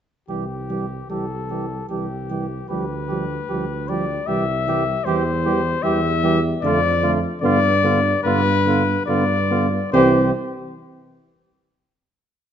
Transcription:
0.29 C2 E3 G3 G4
0.70 E3 G3 G4
1.10 C2 E3 G3 G4 A4
1.50 E3 G3 G4
1.89 C2 E3 G3 G4
2.30 E3 G3 G4
2.69 D2 F3 G3 G4 B4
3.08 F3 G3 G4
3.49 D2 F3 G3 G4
3.89 F3 G3 G4 D5
4.27 C2 E3 G3 G4 E5
4.67 E3 G3 G4
5.05 E2 E3 G3 G4 C5
5.44 E3 G3 G4
5.83 E2 E3 G3 G4 E5
6.24 E3 G3 G4
6.62 F2 D3 A3 F4 D5
7.02 D3 A3 F4
7.42 G2 D3 B3 F4 D5
7.83 D3 B3 F4
8.24 G2 D3 B3 F4 B4
8.66 D3 B3 F4
9.06 G2 D3 B3 F4 D5
9.51 D3 B3 F4
9.92 C2 E3 C4 G4 C5

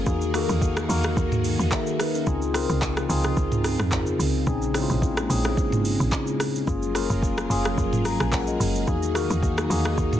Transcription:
Already playing: G#4 A#4
0.06 E2 D#3 A#3 D#4 F#4 G#4, kick, shaker
0.21 shaker
0.34 A#3 D#4 F#4 A4, cross-stick, open hi-hat, shaker
0.42 A#4
0.49 E2, shaker
0.62 kick, shaker
0.77 cross-stick, shaker
0.89 E2 A#3 D#4 F#4 A#4, open hi-hat, shaker
1.04 cross-stick, shaker
1.17 D#2, kick, shaker
1.32 mid tom, shaker
1.44 open hi-hat, shaker
1.59 E2, shaker
1.72 G#4 E5, kick, clap, shaker
1.86 shaker
2.00 D#4 B4, cross-stick, open hi-hat, shaker
2.14 C#4 A#4, shaker
2.26 C#2 C#3 C4 D#4 F4 G#4, kick, shaker
2.42 shaker
2.54 C4 D#4 F4 A#4, cross-stick, open hi-hat, shaker
2.70 C#2, shaker
2.82 kick, clap, shaker
2.97 cross-stick, shaker
3.09 C#2 C4 D#4 F4 G#4, open hi-hat, shaker
3.24 cross-stick, shaker
3.37 C#2, kick, shaker
3.52 mid tom, shaker
3.64 cross-stick, open hi-hat, shaker
3.80 F2, cross-stick, mid tom, shaker
3.92 kick, clap, shaker
4.06 shaker
4.19 C#2, open hi-hat, shaker
4.46 A#1 G#3 A#3 C4 C#4 D#4 G#4, kick, shaker
4.62 shaker
4.74 C4 C#4 D#4 E4, cross-stick, open hi-hat, shaker
4.82 F4
4.90 A#1, shaker
5.02 kick, shaker
5.17 cross-stick, shaker
5.29 A#1 C4 C#4 D#4 G#4, open hi-hat, shaker
5.44 cross-stick, shaker
5.57 G#1, kick, shaker
5.72 mid tom, shaker
5.85 open hi-hat, shaker
6.00 A#1, shaker
6.12 kick, clap, shaker
6.27 shaker
6.40 cross-stick, open hi-hat, shaker
6.55 shaker
6.67 F#1 F#3 A#3 C#4 F4 G#4 A#4, kick, shaker
6.83 shaker
6.95 A#3 C#4 F4 A#4, cross-stick, open hi-hat, shaker
7.10 F#1, shaker
7.23 kick, shaker
7.38 cross-stick, shaker
7.50 F#1 A#3 C#4 F4 G#4, open hi-hat, shaker
7.65 cross-stick, shaker
7.78 F#1, kick, shaker
7.93 mid tom, shaker
8.05 A#5, cross-stick, open hi-hat, shaker
8.20 A#1 G#5, cross-stick, shaker
8.32 F#5, kick, clap, shaker
8.47 D#5, shaker
8.60 F#1, open hi-hat, shaker
8.75 shaker
8.87 E2 D#3 A#3 D#4 F#4 G#4, kick, shaker
9.03 shaker
9.14 A#3 D#4 F#4 A#4, cross-stick, open hi-hat, shaker
9.30 E2, shaker
9.43 kick, shaker
9.58 cross-stick, shaker
9.70 E2 A#3 D#4 F#4 G#4, open hi-hat, shaker
9.85 cross-stick, shaker
9.98 D#2, kick, shaker
10.13 mid tom, shaker

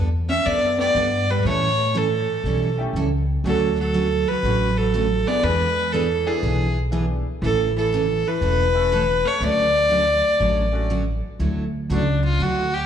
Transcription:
Already playing: E2
0.29 C#4 E5
0.46 F#2 G3 B3 D4 A4 D5
0.78 A3 B3 D4 G4 D5
0.95 G2 G3 B3 D4 A4
1.30 G3 B4
1.41 A2 G3 B4
1.46 E3 G3 A3 C#4 E4 A4 C#5
1.94 E3 G3 C#4 E4 A4
2.44 B1 E3 G3 C#4 E4 A4
2.78 A3 C#4 E4 G4
2.93 C#2 E3 G3 C#4 E4 A4
3.44 D2 D3 F#3 A3 C#4 D4 F#4 A4
3.79 F#3 A4
3.94 D3 F#3 A3 C#4 F#4
4.28 F#3 B4
4.43 A1 D3 F#3 A3 C#4 F#4
4.77 F#3 A4
4.94 D3 F#3 A3 C#4 F#4
5.27 B3 D4 E4 G#4 D5
5.43 E2 E3 G#3 B3 D4 G#4 B4
5.92 E3 B3 D4 G#4 A4
6.26 E3 B3 D4 E4 G#4
6.43 B1 E3 B3 D4 G#4
6.91 E3 B3 D4 E4 G#4
7.42 A1 C#3 E3 A3 C#4 A4
7.77 E3 A4
7.93 C#3 E3 A3 C#4 A4
8.27 E3 B4
8.41 E1 C#3 E3 A3 C#4 A4
8.74 A3 C#4 E4 A4
8.92 C#3 E3 A3 C#4 A4
9.25 A3 C#5
9.40 D2 D3 F#3 A3 C#4 F#4 D5
9.89 D3 F#3 A3 C#4 F#4
10.40 A1 D3 F#3 A3 C#4 F#4
10.72 A3 C#4 D4 F#4
10.90 D3 F#3 A3 C#4 F#4
11.39 D2 D3 F#3 A3 E4 F#4
11.90 C#2 D3 F#3 A3 D4 E4 F#4
12.25 F4
12.39 D2 D3 F#3 A3 E4 F#4
12.73 G4

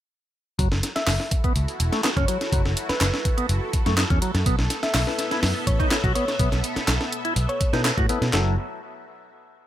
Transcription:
0.59 F#1 F#3 E4 F#4 A4, kick, closed hi-hat
0.72 F#1, snare
0.83 snare, closed hi-hat
0.96 E5, snare, closed hi-hat
1.07 F#1 E5, snare, clap, closed hi-hat, open hi-hat
1.20 snare
1.31 kick, closed hi-hat
1.44 B3, kick, closed hi-hat
1.56 C#2, closed hi-hat
1.68 closed hi-hat
1.80 E1, closed hi-hat
1.92 A3, snare, closed hi-hat
2.04 B3, snare, clap, closed hi-hat
2.17 F#1 C#4 C#5, kick, closed hi-hat
2.28 F#3 C#5, closed hi-hat
2.41 snare, closed hi-hat
2.52 F#1 F#3, kick, closed hi-hat
2.65 F#1, snare
2.77 closed hi-hat
2.89 B4, muted picked electric bass stroke, snare, closed hi-hat
3.00 F#1 B4, snare, clap, closed hi-hat
3.14 snare
3.25 kick, closed hi-hat
3.38 B3, closed hi-hat
3.49 F#1, closed hi-hat
3.73 kick, closed hi-hat
3.86 F#2 A3, snare, closed hi-hat
3.98 B3, snare, clap, closed hi-hat
4.10 E2 C#4, kick, closed hi-hat
4.22 F#3, closed hi-hat
4.35 F#2, snare, closed hi-hat
4.46 B1 B3 E5, kick, closed hi-hat
4.59 B1, snare
4.70 snare, closed hi-hat
4.83 E5, snare, closed hi-hat
4.94 B1 E5, snare, clap, closed hi-hat, open hi-hat
5.07 E4 A4 B4, snare
5.18 snare, closed hi-hat
5.31 E4, snare, closed hi-hat
5.43 F#2, snare, closed hi-hat, open hi-hat
5.67 A1 C#5, kick, closed hi-hat
5.79 D#4 C#5, kick, closed hi-hat
5.91 E4, snare, clap, closed hi-hat
6.04 B1 F#4, kick, closed hi-hat
6.15 B3 C#5, closed hi-hat
6.28 C#5, snare, closed hi-hat
6.39 B1 B3, kick, closed hi-hat
6.52 B1, snare, closed hi-hat
6.64 closed hi-hat
6.76 muted picked electric bass stroke, snare, closed hi-hat
6.88 B1, snare, clap, closed hi-hat
7.01 snare
7.12 closed hi-hat
7.25 E4, closed hi-hat
7.36 B1, closed hi-hat
7.49 C#5, closed hi-hat
7.61 kick, closed hi-hat
7.73 B2 D#4 E4 A4 B4, snare, closed hi-hat
7.85 E4, snare, clap, closed hi-hat
7.98 A2 F#4, kick, closed hi-hat
8.09 B3 E4 A4 B4, closed hi-hat
8.22 B2, snare, closed hi-hat
8.33 F#1 F#3 E4 F#4 A4, snare, clap

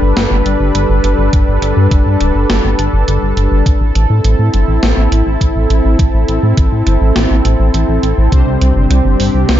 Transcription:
Already playing: G3 D4 A4 B4
0.02 G1
0.16 G1, snare, closed hi-hat
0.31 G1
0.46 G1, closed hi-hat
0.60 G1
0.75 G1, closed hi-hat
0.89 G1
1.04 G1, closed hi-hat
1.18 G1
1.33 G1, kick, closed hi-hat
1.47 G1
1.62 G1, closed hi-hat
1.77 G2
1.91 G1, kick, closed hi-hat
2.06 G2
2.21 D1, closed hi-hat
2.35 G1
2.49 G1, snare, closed hi-hat
2.64 G1
2.79 G1, closed hi-hat
2.93 G1
3.08 G1, closed hi-hat
3.22 G1
3.37 G1, closed hi-hat
3.52 G1
3.66 A1 C4 E4, kick, closed hi-hat
3.81 A1
3.95 A1, closed hi-hat
4.10 A2
4.24 A1, closed hi-hat
4.39 A2
4.54 G1, closed hi-hat
4.68 A1
4.83 A1, snare, closed hi-hat
4.97 A1
5.12 A1, closed hi-hat
5.26 A1
5.41 A1, kick, closed hi-hat
5.56 A1
5.70 A1, closed hi-hat
5.85 A1
5.99 A1, kick, closed hi-hat
6.14 A1
6.28 A1, closed hi-hat
6.43 A2
6.57 A1, kick, closed hi-hat
6.72 A2
6.87 G1, closed hi-hat
7.01 A1
7.16 A1, snare, closed hi-hat
7.30 A1
7.45 A1, closed hi-hat
7.59 A1
7.74 A1, closed hi-hat
7.89 A1
8.03 A1, closed hi-hat
8.18 A1
8.32 C2 C3 G3 C4 D4 G4 C5, kick, closed hi-hat
8.47 C2
8.61 C2, closed hi-hat
8.76 G1 C3 G3 C4 D4 G4 C5
8.90 C2, closed hi-hat
9.05 G1
9.20 G1, open hi-hat
9.34 C2
9.49 C2, snare, closed hi-hat

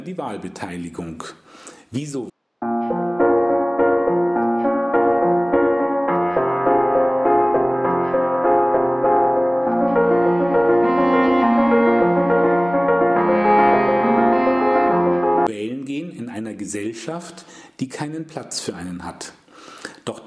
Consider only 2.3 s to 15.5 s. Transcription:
2.62 A#2
2.90 F3
3.19 C#4 F4 A#4
3.50 C#4
3.78 C#4 F4 A#4
4.07 F3
4.36 A#2
4.64 C#4
4.93 C#4 F4 A#4
5.22 F3
5.52 C#4 F4 A#4
5.80 C#4
6.08 F2
6.36 C3
6.66 C4 F4 G#4
6.95 C4
7.25 C4 F4 G#4
7.54 C3
7.84 F2
8.13 C4
8.44 C4 F4 G#4
8.74 C3
9.03 C4 F4 G#4
9.36 C4
9.66 A#2 F3
9.81 C#4
9.96 A#4
10.10 F4
10.26 F3
10.40 C#4
10.54 A#4
10.69 F4
10.85 C4
10.97 C#4
11.13 A#4
11.27 F4
11.42 A#2 A#3
11.57 C#4
11.71 A#4
11.87 F4
12.01 F3
12.16 C#4
12.30 A#4
12.44 F4
12.73 C#4
12.88 A#4
13.01 F4
13.15 F2 G#3
13.28 C4
13.44 G#4
13.58 F4
13.73 C3
13.88 C4
14.03 A#3 G#4
14.18 F4
14.32 C4
14.46 C4
14.60 G#4
14.75 F4
14.90 F2 F3
15.06 C4
15.23 G#4
15.38 F4

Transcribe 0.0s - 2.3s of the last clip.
die Wahlbeteiligung. Wieso